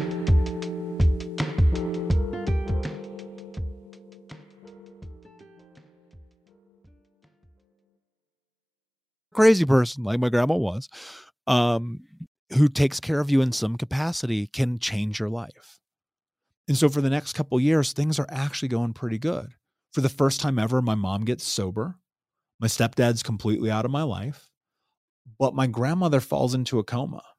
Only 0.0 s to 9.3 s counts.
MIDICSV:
0, 0, Header, 1, 4, 480
1, 0, Start_track
1, 0, Key_signature, -2, "minor"
1, 0, Tempo, 731707
1, 1378, Time_signature, 4, 2, 24, 8
1, 6112, End_track
2, 0, Start_track
2, 0, Title_t, "Nylon-string guitar"
2, 0, Program_c, 0, 24
2, 0, Note_on_c, 0, 69, 83
2, 873, Note_off_c, 0, 69, 0
2, 1528, Note_on_c, 0, 65, 69
2, 1616, Note_off_c, 0, 65, 0
2, 1621, Note_on_c, 0, 67, 85
2, 2793, Note_off_c, 0, 67, 0
2, 3443, Note_on_c, 0, 69, 64
2, 3533, Note_off_c, 0, 69, 0
2, 3545, Note_on_c, 0, 67, 85
2, 4475, Note_off_c, 0, 67, 0
2, 4506, Note_on_c, 0, 62, 81
2, 4718, Note_off_c, 0, 62, 0
2, 4743, Note_on_c, 0, 65, 82
2, 4957, Note_off_c, 0, 65, 0
2, 6112, End_track
3, 0, Start_track
3, 0, Title_t, "Tine electric piano"
3, 0, Program_c, 1, 4
3, 0, Control_c, 1, 64, 127
3, 0, Note_on_c, 1, 53, 70
3, 0, Note_on_c, 1, 63, 66
3, 0, Note_on_c, 1, 67, 66
3, 0, Note_on_c, 1, 69, 82
3, 638, Note_off_c, 1, 53, 0
3, 642, Note_off_c, 1, 63, 0
3, 645, Note_off_c, 1, 67, 0
3, 648, Note_off_c, 1, 69, 0
3, 1130, Note_on_c, 1, 53, 85
3, 1135, Note_on_c, 1, 63, 69
3, 1142, Note_on_c, 1, 67, 70
3, 1146, Note_on_c, 1, 69, 87
3, 1345, Note_off_c, 1, 53, 0
3, 1347, Note_off_c, 1, 63, 0
3, 1351, Note_off_c, 1, 67, 0
3, 1352, Note_off_c, 1, 69, 0
3, 1379, Note_on_c, 1, 55, 73
3, 1384, Note_on_c, 1, 65, 68
3, 1385, Control_c, 1, 64, 0
3, 1390, Note_on_c, 1, 69, 69
3, 1397, Note_on_c, 1, 70, 90
3, 1490, Control_c, 1, 64, 127
3, 1697, Note_off_c, 1, 55, 0
3, 1699, Note_off_c, 1, 65, 0
3, 1702, Note_off_c, 1, 69, 0
3, 1706, Note_off_c, 1, 70, 0
3, 1740, Note_on_c, 1, 55, 70
3, 1746, Note_on_c, 1, 65, 68
3, 1751, Note_on_c, 1, 69, 70
3, 1756, Note_on_c, 1, 70, 64
3, 1792, Note_off_c, 1, 70, 0
3, 1797, Note_on_c, 1, 72, 81
3, 2559, Note_off_c, 1, 55, 0
3, 2562, Note_off_c, 1, 65, 0
3, 2565, Note_off_c, 1, 69, 0
3, 2587, Note_off_c, 1, 72, 0
3, 3032, Note_on_c, 1, 55, 74
3, 3037, Note_on_c, 1, 65, 71
3, 3045, Note_on_c, 1, 69, 74
3, 3049, Note_on_c, 1, 70, 96
3, 3256, Note_off_c, 1, 55, 0
3, 3258, Note_off_c, 1, 65, 0
3, 3262, Note_off_c, 1, 69, 0
3, 3264, Note_off_c, 1, 70, 0
3, 3295, Note_on_c, 1, 53, 74
3, 3300, Note_on_c, 1, 63, 74
3, 3306, Control_c, 1, 64, 0
3, 3307, Note_on_c, 1, 67, 68
3, 3313, Note_on_c, 1, 69, 83
3, 3429, Control_c, 1, 64, 127
3, 3615, Note_off_c, 1, 53, 0
3, 3617, Note_off_c, 1, 63, 0
3, 3621, Note_off_c, 1, 67, 0
3, 3624, Note_off_c, 1, 69, 0
3, 3652, Note_on_c, 1, 53, 70
3, 3657, Note_on_c, 1, 63, 66
3, 3665, Note_on_c, 1, 67, 58
3, 3669, Note_on_c, 1, 72, 86
3, 4239, Note_on_c, 1, 55, 91
3, 4245, Note_on_c, 1, 65, 79
3, 4247, Note_off_c, 1, 53, 0
3, 4250, Note_off_c, 1, 63, 0
3, 4251, Note_on_c, 1, 69, 82
3, 4254, Note_off_c, 1, 67, 0
3, 4255, Note_on_c, 1, 70, 92
3, 4256, Note_off_c, 1, 72, 0
3, 4267, Control_c, 1, 64, 0
3, 4380, Control_c, 1, 64, 127
3, 4880, Note_off_c, 1, 55, 0
3, 4883, Note_off_c, 1, 65, 0
3, 4886, Note_off_c, 1, 69, 0
3, 4888, Note_off_c, 1, 70, 0
3, 4952, Note_on_c, 1, 55, 68
3, 4959, Note_on_c, 1, 65, 60
3, 4964, Note_on_c, 1, 69, 59
3, 4971, Note_on_c, 1, 72, 81
3, 5175, Note_off_c, 1, 55, 0
3, 5179, Note_off_c, 1, 65, 0
3, 5181, Note_off_c, 1, 69, 0
3, 5185, Note_off_c, 1, 72, 0
3, 5225, Control_c, 1, 64, 0
3, 6112, End_track
4, 0, Start_track
4, 0, Title_t, "Drums"
4, 73, Note_on_c, 9, 42, 32
4, 138, Note_off_c, 9, 42, 0
4, 176, Note_on_c, 9, 42, 64
4, 185, Note_on_c, 9, 36, 92
4, 242, Note_off_c, 9, 42, 0
4, 251, Note_off_c, 9, 36, 0
4, 303, Note_on_c, 9, 42, 56
4, 369, Note_off_c, 9, 42, 0
4, 408, Note_on_c, 9, 42, 73
4, 474, Note_off_c, 9, 42, 0
4, 655, Note_on_c, 9, 36, 86
4, 662, Note_on_c, 9, 42, 60
4, 720, Note_off_c, 9, 36, 0
4, 728, Note_off_c, 9, 42, 0
4, 790, Note_on_c, 9, 42, 47
4, 855, Note_off_c, 9, 42, 0
4, 907, Note_on_c, 9, 42, 101
4, 918, Note_on_c, 9, 38, 108
4, 919, Note_on_c, 9, 26, 85
4, 972, Note_off_c, 9, 42, 0
4, 984, Note_off_c, 9, 26, 0
4, 984, Note_off_c, 9, 38, 0
4, 1039, Note_on_c, 9, 36, 99
4, 1040, Note_on_c, 9, 42, 34
4, 1105, Note_off_c, 9, 36, 0
4, 1106, Note_off_c, 9, 42, 0
4, 1151, Note_on_c, 9, 42, 69
4, 1216, Note_off_c, 9, 42, 0
4, 1274, Note_on_c, 9, 42, 38
4, 1339, Note_off_c, 9, 42, 0
4, 1378, Note_on_c, 9, 36, 119
4, 1383, Note_on_c, 9, 42, 95
4, 1443, Note_off_c, 9, 36, 0
4, 1449, Note_off_c, 9, 42, 0
4, 1618, Note_on_c, 9, 42, 68
4, 1627, Note_on_c, 9, 36, 99
4, 1683, Note_off_c, 9, 42, 0
4, 1692, Note_off_c, 9, 36, 0
4, 1756, Note_on_c, 9, 42, 43
4, 1767, Note_on_c, 9, 36, 90
4, 1822, Note_off_c, 9, 42, 0
4, 1832, Note_off_c, 9, 36, 0
4, 1858, Note_on_c, 9, 42, 88
4, 1870, Note_on_c, 9, 26, 90
4, 1870, Note_on_c, 9, 38, 110
4, 1923, Note_off_c, 9, 42, 0
4, 1935, Note_off_c, 9, 38, 0
4, 1936, Note_off_c, 9, 26, 0
4, 1993, Note_on_c, 9, 42, 34
4, 2059, Note_off_c, 9, 42, 0
4, 2092, Note_on_c, 9, 42, 69
4, 2158, Note_off_c, 9, 42, 0
4, 2219, Note_on_c, 9, 42, 51
4, 2284, Note_off_c, 9, 42, 0
4, 2323, Note_on_c, 9, 42, 70
4, 2343, Note_on_c, 9, 36, 101
4, 2388, Note_off_c, 9, 42, 0
4, 2408, Note_off_c, 9, 36, 0
4, 2578, Note_on_c, 9, 42, 66
4, 2643, Note_off_c, 9, 42, 0
4, 2703, Note_on_c, 9, 42, 47
4, 2768, Note_off_c, 9, 42, 0
4, 2817, Note_on_c, 9, 42, 94
4, 2828, Note_on_c, 9, 38, 112
4, 2829, Note_on_c, 9, 26, 92
4, 2883, Note_off_c, 9, 42, 0
4, 2894, Note_off_c, 9, 26, 0
4, 2894, Note_off_c, 9, 38, 0
4, 2954, Note_on_c, 9, 42, 36
4, 3020, Note_off_c, 9, 42, 0
4, 3065, Note_on_c, 9, 42, 74
4, 3131, Note_off_c, 9, 42, 0
4, 3189, Note_on_c, 9, 42, 38
4, 3255, Note_off_c, 9, 42, 0
4, 3294, Note_on_c, 9, 36, 115
4, 3297, Note_on_c, 9, 42, 88
4, 3360, Note_off_c, 9, 36, 0
4, 3363, Note_off_c, 9, 42, 0
4, 3428, Note_on_c, 9, 42, 35
4, 3494, Note_off_c, 9, 42, 0
4, 3537, Note_on_c, 9, 42, 78
4, 3602, Note_off_c, 9, 42, 0
4, 3670, Note_on_c, 9, 42, 44
4, 3735, Note_off_c, 9, 42, 0
4, 3774, Note_on_c, 9, 42, 88
4, 3786, Note_on_c, 9, 26, 98
4, 3786, Note_on_c, 9, 38, 113
4, 3840, Note_off_c, 9, 42, 0
4, 3852, Note_off_c, 9, 26, 0
4, 3852, Note_off_c, 9, 38, 0
4, 4007, Note_on_c, 9, 42, 65
4, 4022, Note_on_c, 9, 36, 91
4, 4073, Note_off_c, 9, 42, 0
4, 4087, Note_off_c, 9, 36, 0
4, 4139, Note_on_c, 9, 42, 54
4, 4205, Note_off_c, 9, 42, 0
4, 4243, Note_on_c, 9, 42, 72
4, 4309, Note_off_c, 9, 42, 0
4, 4490, Note_on_c, 9, 36, 92
4, 4497, Note_on_c, 9, 42, 64
4, 4555, Note_off_c, 9, 36, 0
4, 4562, Note_off_c, 9, 42, 0
4, 4623, Note_on_c, 9, 42, 46
4, 4689, Note_off_c, 9, 42, 0
4, 4739, Note_on_c, 9, 42, 88
4, 4750, Note_on_c, 9, 38, 113
4, 4751, Note_on_c, 9, 26, 83
4, 4804, Note_off_c, 9, 42, 0
4, 4816, Note_off_c, 9, 26, 0
4, 4816, Note_off_c, 9, 38, 0
4, 4874, Note_on_c, 9, 36, 92
4, 4874, Note_on_c, 9, 42, 35
4, 4940, Note_off_c, 9, 36, 0
4, 4940, Note_off_c, 9, 42, 0
4, 4983, Note_on_c, 9, 42, 66
4, 5049, Note_off_c, 9, 42, 0
4, 5109, Note_on_c, 9, 42, 37
4, 5174, Note_off_c, 9, 42, 0
4, 6112, End_track
0, 0, End_of_file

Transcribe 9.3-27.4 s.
crazy person like my grandma was, um, who takes care of you in some capacity can change your life. And so for the next couple years, things are actually going pretty good. For the first time ever, my mom gets sober. My stepdad's completely out of my life. But my grandmother falls into a coma.